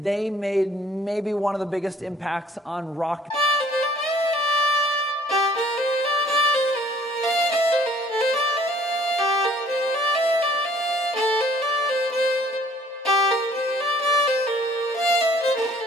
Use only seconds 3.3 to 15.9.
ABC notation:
X:1
M:2/4
L:1/16
Q:"Swing" 1/4=124
K:Cmix
V:1 name="Fiddle"
d2 c c d e3 | d6 z2 | G2 B2 c2 d2 | d2 c2 B4 |
f2 e2 c B2 A | c d2 e f4 | G2 B2 c2 d2 | e2 d2 f4 |
A2 c2 d2 c2 | c4 z4 | G2 B2 c2 d2 | d2 c2 B4 |
f2 e2 c B2 A |]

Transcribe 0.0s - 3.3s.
they made maybe one of the biggest impacts on rock